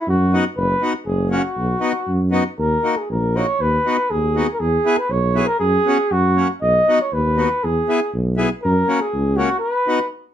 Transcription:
0.08 F#2 F#4
0.33 B3 D#4 F#4
0.56 F#1 B4
0.82 B3 D#4 F#4
1.06 F#1 G#4
1.30 A#3 C#4 F#4
1.57 B1
1.80 B3 D#4 F#4
2.08 F#2
2.31 B3 D#4 F#4
2.59 D#2 A#4
2.83 A#3 D#4 F#4
2.97 G#4
3.10 A#1 A#4
3.35 A#3 D#4 F#4 C#5
3.60 D#2 B4
3.85 B3 D#4 F#4
4.11 D#2 G#4
4.36 B3 D#4 F#4
4.54 A#4
4.60 E2 G#4
4.85 B3 E4 G#4
4.98 B4
5.10 B1 C#5
5.35 B3 E4 G#4
5.46 A#4
5.60 F#2 G#4
5.86 B3 C#4 F#4
6.11 F#2 F#4
6.36 A#3 C#4 F#4
6.62 B1 D#5
6.88 B3 D#4 F#4
7.01 C#5
7.13 D#2 B4
7.37 B3 D#4 F#4
7.64 E2 G#4
7.88 B3 E4 G#4
8.14 B1
8.36 B3 E4 G#4
8.63 F#2 A#4
8.87 A#3 C#4 F#4
9.01 G#4
9.14 C#2
9.37 A#3 C#4 F#4
9.59 B4
9.87 B3 D#4 F#4

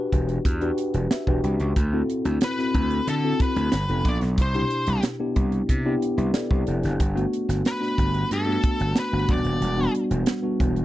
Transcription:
Already playing: D4 F#4 G4 B4
0.12 E1, kick, closed hi-hat
0.29 closed hi-hat
0.45 E2, kick, closed hi-hat
0.61 D4 F#4 G4 B4, closed hi-hat
0.78 closed hi-hat
0.94 E1, closed hi-hat
1.11 E5, snare, closed hi-hat
1.27 E1 D4 F#4 G4 B4, kick
1.44 C2 G5, closed hi-hat
1.60 C#2, closed hi-hat
1.76 D2, kick, closed hi-hat
1.93 C4 E4 F#4 A4
2.10 closed hi-hat
2.25 D2, closed hi-hat
2.41 B4, snare, closed hi-hat
2.58 C4 E4 F#4 A4, snare, closed hi-hat
2.74 D2, kick, closed hi-hat
2.91 closed hi-hat
3.07 D3 A4, closed hi-hat
3.24 C4 E4 F#4 A4
3.40 B4, kick, closed hi-hat
3.56 D2, closed hi-hat
3.72 G1, snare, closed hi-hat
3.88 F1 B3 D4 F4 A4, closed hi-hat
4.05 A#1 D5, kick, closed hi-hat
4.21 B1, snare, closed hi-hat
4.38 C2, kick, closed hi-hat
4.42 C5
4.54 B2 D4 E4 G4, closed hi-hat
4.70 closed hi-hat
4.86 C2, closed hi-hat
5.03 snare, closed hi-hat
5.20 B3 D4 E4 G4
5.36 C2, kick, closed hi-hat
5.52 closed hi-hat
5.69 C3, kick, closed hi-hat
5.85 B3 D4 E4 G4
6.02 closed hi-hat
6.18 C2 B4 E5, closed hi-hat
6.34 A4 D5, snare, closed hi-hat
6.50 C2 G4 C5, kick
6.67 F1 E4 A4, closed hi-hat
6.83 F#1 D4 G4, snare, closed hi-hat
7.00 G1, kick, closed hi-hat
7.15 A3 B3 D4 F#4, closed hi-hat
7.33 closed hi-hat
7.49 G1, snare, closed hi-hat
7.65 B4, snare, closed hi-hat
7.80 A3 B3 D4 F#4, snare
7.98 G1, kick, closed hi-hat
8.14 closed hi-hat
8.31 G2 A4, closed hi-hat
8.46 A3 B3 D4 F#4
8.63 kick, closed hi-hat
8.80 G1, closed hi-hat
8.96 B4, snare, closed hi-hat
9.12 G1 A3 B3 D4 F#4
9.28 E1 G3 B3 D4 F#4 D5, kick, closed hi-hat
9.45 D#1, closed hi-hat
9.61 E1, closed hi-hat
9.77 G3 B3 D4 F#4
9.95 closed hi-hat
10.11 E1, closed hi-hat
10.26 snare, closed hi-hat
10.42 G3 B3 D4 F#4
10.60 E1, kick, closed hi-hat
10.76 closed hi-hat

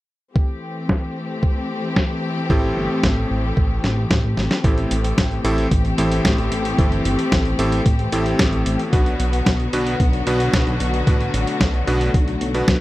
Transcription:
0.36 E3 A3 C4 G4, kick
0.89 kick, snare
1.43 kick
1.96 kick, snare
2.50 A1 A2 C4 E4 G4 A4, kick
2.77 G1
3.03 A1, kick, snare
3.30 A1
3.57 A1, kick
3.84 A1, snare
4.11 A1, kick, snare
4.24 A1
4.37 A1, snare
4.51 snare
4.64 A1 A2 E3 A3 C4 E4 G4 A4, kick, closed hi-hat
4.78 closed hi-hat
4.91 A1, closed hi-hat
5.04 closed hi-hat
5.18 A1, kick, snare, closed hi-hat
5.31 closed hi-hat
5.44 A1 A2 C4 E4 G4 A4, closed hi-hat
5.58 closed hi-hat
5.71 A1, kick, closed hi-hat
5.85 closed hi-hat
5.98 A1 A2 C4 E4 G4 A4, closed hi-hat
6.12 closed hi-hat
6.25 A1, kick, snare, closed hi-hat
6.38 A1, closed hi-hat
6.52 A1, closed hi-hat
6.65 closed hi-hat
6.78 G1 A2 C4 E4 G4 A4, kick, closed hi-hat
6.92 closed hi-hat
7.05 G1, closed hi-hat
7.19 closed hi-hat
7.32 A1, kick, snare, closed hi-hat
7.45 closed hi-hat
7.59 A1 A2 C4 E4 G4 A4, closed hi-hat
7.72 closed hi-hat
7.86 A1, kick, closed hi-hat
7.99 closed hi-hat
8.12 A1 A2 C4 E4 G4 A4, closed hi-hat
8.26 closed hi-hat
8.39 A1, kick, snare, closed hi-hat
8.53 A1, closed hi-hat
8.66 A1, closed hi-hat
8.79 closed hi-hat
8.93 B1 B2 D3 F#3 B3 D4 F#4 B4, kick, closed hi-hat
9.06 closed hi-hat
9.20 B1, closed hi-hat
9.33 closed hi-hat
9.46 B1, kick, snare, closed hi-hat
9.60 closed hi-hat
9.73 B1 B2 B3 D4 F#4 B4, closed hi-hat
9.87 closed hi-hat
10.00 B1, kick, closed hi-hat
10.13 closed hi-hat
10.27 B1 B2 B3 D4 F#4 B4, closed hi-hat
10.40 closed hi-hat
10.53 B1, kick, snare, closed hi-hat
10.67 B1, closed hi-hat
10.80 B1, closed hi-hat
10.94 closed hi-hat
11.07 A1 B2 A3 B3 D4 F#4 B4, kick, closed hi-hat
11.21 closed hi-hat
11.34 A1, closed hi-hat
11.47 closed hi-hat
11.61 B1, kick, snare, closed hi-hat
11.74 closed hi-hat
11.87 B1 B2 B3 D4 F#4 B4, closed hi-hat
12.01 closed hi-hat
12.14 B1, kick, closed hi-hat
12.28 closed hi-hat
12.41 B1, closed hi-hat
12.54 B2 B3 D4 F#4 B4, closed hi-hat
12.68 B1, kick, snare, closed hi-hat

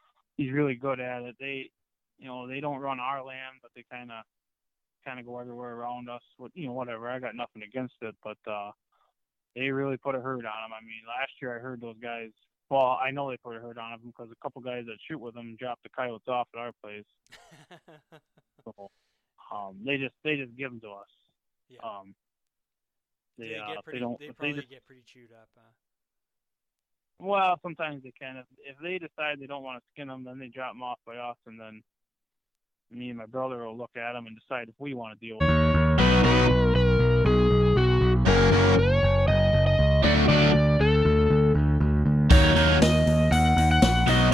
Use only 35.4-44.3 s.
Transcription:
Already playing: C#5
35.48 D#2
35.74 D#2
35.98 B1 B2 F#3 B3 D#4 F#4 B4
36.23 B1 B2 F#3 B3 D#4 F#4 B4
36.50 B1
36.63 A#4
36.74 B1 B4
36.87 A#4
36.99 B1
37.25 B1 G#4
37.51 B1
37.76 B1 F#4
38.01 B1
38.25 F#1 F#2 C#3 F#3 A#3 C#4 F#4 A#4
38.51 F#1 F#2 C#3 F#3 A#3 C#4 F#4
38.77 F#1 C#5
39.03 F#1
39.28 F#1 D#5
39.53 F#1
39.67 D#5
39.79 C#2
40.03 D2 D3 F#3 A3 D4 F#4 D5
40.28 D2 D3 F#3 A3 D4 F#4 D5
40.54 D2
40.80 D2 A4
41.05 D2
41.30 D2
41.55 D2
41.80 D2
42.06 D2
42.30 D#2 D#3 F#3 A#3 D#4 F#4 C#5, kick, open hi-hat
42.55 D#2 D#3 F#3 A#3 D#4 F#4, open hi-hat
42.70 snare
42.81 D#2 D#5, snare, open hi-hat
43.06 D#2, open hi-hat
43.31 D#2 F#5, open hi-hat
43.57 D#2, open hi-hat
43.71 F#5
43.82 A#1, snare, open hi-hat
44.06 B1 B2 F#3 B3 D#4 F#4 D#5, open hi-hat

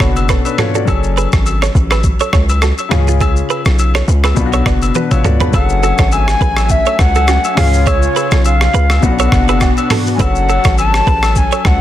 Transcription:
Already playing: B2 B3 D4 F#4
0.00 F#1 A4 C#5, kick, cross-stick, shaker
0.16 high agogo, shaker
0.29 C#4 F#4 A4 B4, kick, cross-stick, shaker
0.45 D4 B4, high agogo, shaker
0.58 F4 F#4 A4 C#5, cross-stick, mid tom, shaker
0.74 F#4 A4 D5, shaker
0.85 F#1 F#3 C#4 G#4 A4, kick, high agogo, shaker
0.89 F#4 A4
1.03 shaker
1.17 G#4 B4, high agogo, shaker
1.32 G#1, kick, cross-stick, shaker
1.46 high agogo, shaker
1.62 A4 C#5, cross-stick, shaker
1.75 A1, kick, shaker
1.91 G#4 B4, cross-stick, high agogo, shaker
2.04 kick, shaker
2.20 A4 C#5, high agogo, shaker
2.33 C#2 A4 C#5, kick, cross-stick, shaker
2.49 high agogo, shaker
2.62 F#4 A4, cross-stick, shaker
2.78 high agogo, shaker
2.89 C#2 C#3 C#4 F4 G#4, cross-stick, mid tom, shaker
2.93 F4 G#4
3.08 F4 G#4, shaker
3.21 F4 G#4, kick, high agogo, shaker
3.36 shaker
3.50 G#4 B4, high agogo, shaker
3.65 B1, cross-stick, shaker
3.79 high agogo, shaker
3.95 A4 C#5, cross-stick, shaker
4.08 C#2, shaker
4.24 G#4 B4, cross-stick, high agogo, shaker
4.34 B1 B2 B3 D4, kick, shaker
4.39 F4
4.46 F#4
4.53 A4 C#5, high agogo, shaker
4.66 F#1 B4 D5, kick, cross-stick, shaker
4.82 high agogo, shaker
4.95 D4 F#4 B4, high tom, shaker
5.11 A1 F4 C#5, mid tom, high agogo, shaker
5.24 C#2 F#4 A4 D5, mid tom, shaker
5.40 D4 G#4 B4, floor tom, shaker
5.51 F#1 F#3 A3 C#4 G#4 B4 F#5 G#5, kick, high agogo, shaker
5.55 G#4 A4
5.69 shaker
5.83 F#4 A4, high agogo, shaker
5.98 G#1 A4 C#5, kick, cross-stick, shaker
6.12 G#5, high agogo, shaker
6.28 cross-stick, shaker
6.41 A1 G#4 B4, kick, shaker
6.57 cross-stick, high agogo, shaker
6.69 E5, kick, shaker
6.86 A4 C#5, high agogo, shaker
6.99 C#2 F#5, kick, cross-stick, shaker
7.15 F#4 A4, high agogo, shaker
7.28 C#4 F#4, cross-stick, low woodblock, shaker
7.44 high agogo, shaker
7.55 C#2 C#3 C#4 F4 G#4 F5, cross-stick, mid tom, open hi-hat, shaker
7.60 G#4
7.74 shaker
7.86 G#4 C#5, kick, high agogo, shaker
8.02 shaker
8.16 G#4 B4, high agogo, shaker
8.31 B1 A4 C#5, cross-stick, shaker
8.45 F5, high agogo, shaker
8.61 cross-stick, shaker
8.74 C#2 G#4 B4, shaker
8.90 cross-stick, high agogo, shaker
9.01 B1 B2 B3 C#4 D4 F#4 F#5, kick, shaker
9.06 F#4
9.11 D4
9.19 A4 C#5, high agogo, shaker
9.32 F#1, kick, cross-stick, shaker
9.48 G#4 B4, high agogo, shaker
9.61 D4 F#4, kick, cross-stick, low woodblock, shaker
9.77 high agogo, shaker
9.90 F#4 A4, cross-stick, mid tom, open hi-hat, shaker
10.07 shaker
10.15 F#3 G#5
10.19 F#1 F#3 C#4 F#4 G#4 A4 B4 F#5, kick, high agogo, shaker
10.35 shaker
10.49 F#4 A4, high agogo, shaker
10.64 G#1 A4 C#5, kick, cross-stick, shaker
10.78 A5, high agogo, shaker
10.94 cross-stick, shaker
11.07 A1 G#4 B4, kick, shaker
11.23 cross-stick, high agogo, shaker
11.36 G#5, kick, shaker
11.52 A4 C#5, high agogo, shaker
11.65 C#2 F#5, kick, cross-stick, shaker

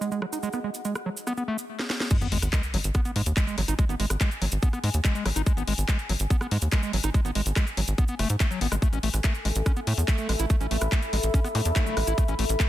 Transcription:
Already playing: G#4 D#5 F#5
0.01 G#3, cabasa
0.12 G#3, cabasa
0.22 F#3, cross-stick
0.33 D#4, cabasa
0.43 G#3, cabasa
0.53 B3, cross-stick, cabasa
0.64 G#3
0.74 cabasa
0.85 G#3, cabasa
0.95 cross-stick, cabasa
1.06 F#3
1.17 cabasa
1.27 B3, cross-stick, cabasa
1.37 B3, cabasa
1.48 A3
1.58 cabasa
1.79 snare
1.90 snare
2.00 snare
2.10 G#3, kick, closed hi-hat, crash, sub drop, cabasa
2.21 G#1 B3, closed hi-hat, cabasa
2.32 G#1 G#3, open hi-hat
2.42 G#1, cross-stick, closed hi-hat, cabasa
2.53 G#3, kick, clap, closed hi-hat, cabasa
2.63 closed hi-hat, cabasa
2.74 G#1 F#3, open hi-hat
2.84 G#1, closed hi-hat, cabasa
2.94 B3, kick, cross-stick, closed hi-hat, cabasa
2.98 G#5
3.05 B3, closed hi-hat, cabasa
3.16 G#2 G#3, open hi-hat
3.26 D#2, closed hi-hat, cabasa
3.37 G#3, kick, clap, closed hi-hat, cabasa
3.47 G#3, closed hi-hat, cabasa
3.58 G#1 F#3, cross-stick, open hi-hat
3.68 G#1 D#4, closed hi-hat, cabasa
3.79 G#3, kick, closed hi-hat, cabasa
3.89 G#1 B3, closed hi-hat, cabasa
4.00 G#1 G#3, open hi-hat
4.10 G#1, cross-stick, closed hi-hat, cabasa
4.21 G#3, kick, clap, closed hi-hat, cabasa
4.31 closed hi-hat, cabasa
4.42 G#1 F#3, open hi-hat
4.52 G#1, closed hi-hat, cabasa
4.62 B3, kick, closed hi-hat, cabasa
4.73 B3, cross-stick, closed hi-hat, cabasa
4.84 G#2 G#3, open hi-hat
4.94 D#2, closed hi-hat, cabasa
5.05 G#3, kick, clap, closed hi-hat, cabasa
5.15 G#3, closed hi-hat, cabasa
5.26 G#1 F#3, cross-stick, open hi-hat
5.36 G#1 D#4, closed hi-hat, cabasa
5.46 G#3, kick, closed hi-hat, cabasa
5.57 G#1 B3, closed hi-hat, cabasa
5.67 G#1 G#3, open hi-hat
5.78 G#1, closed hi-hat, cabasa
5.88 G#3, kick, cross-stick, clap, closed hi-hat, cabasa
5.99 closed hi-hat, cabasa
6.09 G#1 F#3, open hi-hat
6.19 G#1, closed hi-hat, cabasa
6.30 B3, kick, closed hi-hat, cabasa
6.41 B3, cross-stick, closed hi-hat, cabasa
6.51 G#2 G#3, open hi-hat
6.61 D#2, closed hi-hat, cabasa
6.72 G#3, kick, clap, closed hi-hat, cabasa
6.83 G#3, closed hi-hat, cabasa
6.93 G#1 F#3, open hi-hat
7.03 G#1 D#4, cross-stick, closed hi-hat, cabasa
7.14 G#3, kick, closed hi-hat, cabasa
7.25 G#1 B3, closed hi-hat, cabasa
7.35 G#1 G#3, open hi-hat
7.46 G#1, closed hi-hat, cabasa
7.56 G#3, kick, cross-stick, clap, closed hi-hat, cabasa
7.67 closed hi-hat, cabasa
7.77 G#1 F#3, open hi-hat
7.88 G#1, closed hi-hat, cabasa
7.98 B3, kick, closed hi-hat, cabasa
8.08 B3, closed hi-hat, cabasa
8.19 F#1 A3, cross-stick, open hi-hat
8.29 G#2, closed hi-hat, cabasa
8.40 A3, kick, clap, closed hi-hat, cabasa
8.51 F#3, closed hi-hat, cabasa
8.61 G#1 B3, open hi-hat
8.72 G#1 G#3, cross-stick, closed hi-hat, cabasa
8.82 A3 A4, kick, closed hi-hat, cabasa
8.93 A1 C#4, closed hi-hat, cabasa
9.03 A1 A3, open hi-hat
9.14 A1, cross-stick, closed hi-hat, cabasa
9.24 A3, kick, clap, closed hi-hat, cabasa
9.35 closed hi-hat, cabasa
9.40 E5
9.45 A1 G#3, open hi-hat
9.55 A1, closed hi-hat, cabasa
9.66 C#4, kick, cross-stick, closed hi-hat, cabasa
9.76 B3, closed hi-hat, cabasa
9.87 A2 A3, open hi-hat
9.95 E2 B5, closed hi-hat, cabasa
10.08 A3, kick, clap, closed hi-hat, cabasa
10.18 A3, closed hi-hat, cabasa
10.29 A1 G#3, cross-stick, open hi-hat
10.39 A1 E4, closed hi-hat, cabasa
10.50 A3, kick, closed hi-hat, cabasa
10.61 A1 C#4, closed hi-hat, cabasa
10.71 A1 A3, open hi-hat
10.81 A1, cross-stick, closed hi-hat, cabasa
10.92 A3, kick, clap, closed hi-hat, cabasa
11.02 closed hi-hat, cabasa
11.13 A1 G#3, open hi-hat
11.23 A1, closed hi-hat, cabasa
11.34 C#4, kick, closed hi-hat, cabasa
11.44 B3, cross-stick, closed hi-hat, cabasa
11.55 A2 A3, open hi-hat, zap
11.65 E2, closed hi-hat, cabasa
11.76 A3, kick, clap, closed hi-hat, cabasa
11.86 A3, closed hi-hat, cabasa
11.97 A1 G#3, cross-stick, open hi-hat
12.07 A1 E4, closed hi-hat, cabasa
12.18 A3, kick, closed hi-hat, cabasa
12.28 A1 C#4, closed hi-hat, cabasa
12.39 A1 A3, open hi-hat
12.49 A1, closed hi-hat, cabasa
12.60 A3, kick, cross-stick, clap, closed hi-hat, cabasa

